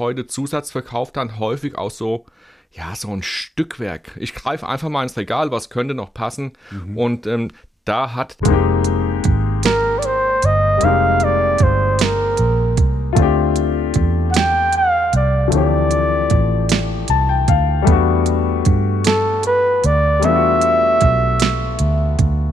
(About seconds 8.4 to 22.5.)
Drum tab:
HH |xxxxxx|xxxxxx|xxxxxx|xxxxxx|
SD |---o--|---o--|---o--|---o--|
BD |o-o---|--o--o|o-o---|--o--o|

HH |xxxxxx|xxxxxx|
SD |---o--|---o--|
BD |o-o---|--o--o|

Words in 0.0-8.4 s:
heute Zusatzverkauf dann häufig auch so, ja, so ein Stückwerk. Ich greife einfach mal ins Regal, was könnte noch passen. Mhm. Und ähm, da hat